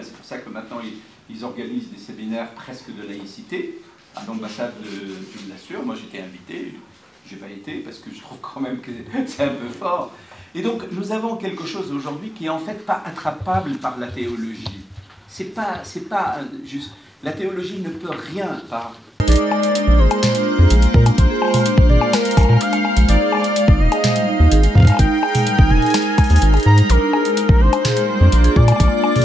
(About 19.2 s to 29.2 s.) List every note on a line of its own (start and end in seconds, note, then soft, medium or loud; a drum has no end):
19.20 20.40 A#4 medium
19.20 29.24 C5 medium
19.27 19.36 A#1 loud
19.27 24.59 A#3 medium
19.27 19.33 G#4 medium
19.27 20.01 D5 loud
19.27 closed hi-hat medium
19.32 closed hi-hat medium
19.36 19.48 G#3 medium
19.36 closed hi-hat soft
19.40 23.97 F4 medium
19.51 high bongo medium
19.63 19.72 G#3 medium
19.63 closed hi-hat soft
19.75 19.80 D4 medium
19.75 closed hi-hat medium
19.87 20.00 A#1 medium
19.99 20.07 G#1 loud
19.99 20.08 G#4 medium
19.99 20.70 C5 loud
20.11 20.20 G#3 medium
20.11 closed hi-hat soft
20.11 high bongo medium
20.23 20.34 G#3 medium
20.23 snare loud
20.23 closed hi-hat medium
20.23 mid tom medium
20.35 20.44 D4 medium
20.35 closed hi-hat medium
20.47 20.58 D4 medium
20.58 20.67 F2 medium
20.58 20.64 G#4 medium
20.70 20.86 A#1 medium
20.70 20.79 G#3 medium
20.70 closed hi-hat medium
20.75 24.12 F5 medium
20.82 closed hi-hat soft
20.94 21.10 A#2 medium
20.94 21.03 G#3 medium
20.94 21.05 A#4 medium
20.94 kick loud
21.06 21.11 D4 medium
21.06 closed hi-hat medium
21.06 high bongo medium
21.18 21.26 A#1 loud
21.18 21.86 C5 loud
21.18 kick medium
21.18 closed hi-hat medium
21.30 21.39 G#4 medium
21.42 21.51 G#3 medium
21.42 high bongo soft
21.45 high bongo soft
21.48 high bongo soft
21.54 21.65 G#3 medium
21.54 mid tom medium
21.54 open hi-hat medium
21.54 high bongo soft
21.57 high bongo soft
21.60 high bongo soft
21.66 21.74 D4 medium
21.66 closed hi-hat medium
21.78 21.91 A#1 medium
21.78 21.89 D4 medium
21.78 kick loud
21.89 21.97 G#1 loud
21.89 21.95 G#4 medium
21.89 22.15 D5 loud
21.89 mid tom medium
22.01 22.10 G#3 medium
22.01 high bongo medium
22.13 22.62 A#4 loud
22.13 snare loud
22.13 closed hi-hat medium
22.13 high bongo medium
22.25 22.34 G#3 medium
22.25 closed hi-hat medium
22.31 closed hi-hat soft
22.37 22.45 A#1 medium
22.37 22.48 G#3 loud
22.37 kick loud
22.37 closed hi-hat soft
22.37 open hi-hat medium
22.37 high bongo medium
22.41 closed hi-hat soft
22.41 high bongo soft
22.45 22.57 A#2 medium
22.45 high bongo soft
22.49 22.60 G#3 loud
22.49 high bongo soft
22.53 high bongo soft
22.57 22.70 D4 medium
22.57 closed hi-hat medium
22.57 high bongo soft
22.61 22.97 F5 loud
22.73 22.82 G#3 loud
22.73 closed hi-hat soft
22.73 high bongo soft
22.85 22.93 G#3 medium
22.85 high bongo soft
22.97 23.05 A#1 medium
22.97 23.05 G#3 loud
22.97 closed hi-hat medium
23.08 23.16 G#1 loud
23.08 23.20 D#4 medium
23.08 23.82 D5 loud
23.08 closed hi-hat medium
23.20 23.26 G#4 medium
23.32 23.41 G#3 medium
23.32 high bongo soft
23.35 high bongo soft
23.37 high bongo soft
23.39 high bongo soft
23.42 closed hi-hat soft
23.42 high bongo soft
23.56 23.65 G#3 medium
23.56 closed hi-hat medium
23.68 23.81 G#1 medium
23.68 23.73 D#4 medium
23.68 26.89 D#4 medium
23.68 kick loud
23.80 23.88 D#1 loud
23.80 24.51 D#5 loud
23.92 24.01 G#4 medium
23.92 closed hi-hat soft
23.92 high bongo medium
24.04 24.13 G#3 medium
24.04 snare loud
24.04 closed hi-hat medium
24.04 mid tom medium
24.16 24.24 G3 medium
24.16 28.40 A#4 medium
24.16 closed hi-hat medium
24.27 24.36 D#4 medium
24.39 24.47 D#2 medium
24.39 24.51 D#4 medium
24.51 24.67 G#1 medium
24.51 24.57 G#4 medium
24.51 closed hi-hat medium
24.63 24.72 G#3 medium
24.63 closed hi-hat soft
24.75 24.91 G#2 medium
24.75 24.97 F5 medium
24.75 kick medium
24.78 kick medium
24.80 kick medium
24.82 kick medium
24.85 24.96 G#3 medium
24.85 kick loud
24.85 closed hi-hat medium
24.85 high bongo soft
24.90 high bongo soft
24.92 high bongo soft
24.94 high bongo soft
24.97 25.07 G#1 loud
24.97 25.04 D#4 medium
24.97 25.72 G5 loud
24.97 kick medium
24.97 closed hi-hat medium
24.97 high bongo soft
25.23 25.32 G#4 medium
25.23 high bongo medium
25.35 25.43 G#3 medium
25.35 mid tom medium
25.35 open hi-hat medium
25.47 25.55 G3 medium
25.47 closed hi-hat medium
25.59 25.72 G#1 medium
25.59 25.67 D#4 medium
25.59 kick loud
25.70 25.78 D#1 loud
25.70 25.82 D#4 medium
25.70 26.42 G#5 loud
25.70 mid tom medium
25.82 25.88 G#4 medium
25.82 closed hi-hat soft
25.86 closed hi-hat soft
25.90 snare loud
25.90 closed hi-hat soft
25.94 26.03 G#3 medium
25.94 closed hi-hat medium
25.94 high bongo medium
25.98 closed hi-hat soft
26.02 closed hi-hat soft
26.18 26.27 G#3 medium
26.18 kick loud
26.18 closed hi-hat soft
26.18 open hi-hat soft
26.18 high bongo medium
26.24 open hi-hat soft
26.30 26.38 D#2 medium
26.30 26.35 D#4 medium
26.30 open hi-hat soft
26.36 open hi-hat soft
26.42 26.58 G#1 loud
26.42 closed hi-hat medium
26.54 26.63 G#4 medium
26.54 closed hi-hat soft
26.54 high bongo soft
26.57 closed hi-hat soft
26.60 closed hi-hat soft
26.63 26.82 G#2 medium
26.63 26.75 G#3 medium
26.63 26.91 A#5 loud
26.63 closed hi-hat soft
26.78 26.86 G3 medium
26.78 closed hi-hat medium
26.89 26.97 A#1 loud
26.89 29.24 A#3 medium
26.89 26.98 D4 medium
26.89 27.62 A#4 loud
26.89 closed hi-hat medium
27.01 27.13 D4 medium
27.13 29.24 F4 medium
27.13 27.19 G#4 medium
27.13 high bongo medium
27.25 27.34 G#3 medium
27.25 closed hi-hat soft
27.37 closed hi-hat medium
27.49 27.62 A#1 medium
27.49 27.58 G#3 medium
27.49 kick loud
27.61 27.69 G#1 loud
27.61 27.66 D4 medium
27.61 28.58 C5 loud
27.68 29.24 D5 medium
27.73 closed hi-hat soft
27.73 high bongo medium
27.85 27.93 G#4 medium
27.85 snare loud
27.85 closed hi-hat medium
27.85 mid tom medium
27.97 28.05 G#3 medium
27.97 closed hi-hat medium
28.08 28.17 G3 medium
28.20 28.28 F2 medium
28.20 28.29 D4 medium
28.32 28.48 A#1 loud
28.32 28.44 D4 medium
28.32 closed hi-hat medium
28.44 28.50 G#4 medium
28.44 closed hi-hat soft
28.56 28.72 A#2 medium
28.56 28.65 G#3 medium
28.56 29.24 D5 loud
28.56 kick loud
28.68 closed hi-hat medium
28.68 high bongo medium
28.72 high bongo soft
28.76 28.88 A#1 loud
28.76 28.89 G#3 medium
28.76 kick medium
28.76 closed hi-hat medium
28.76 high bongo soft
28.80 high bongo soft
28.84 high bongo soft
28.88 28.97 D4 medium
28.88 high bongo soft
29.04 high bongo medium
29.16 29.24 G#4 medium
29.16 mid tom medium
29.16 open hi-hat soft
29.20 mid tom medium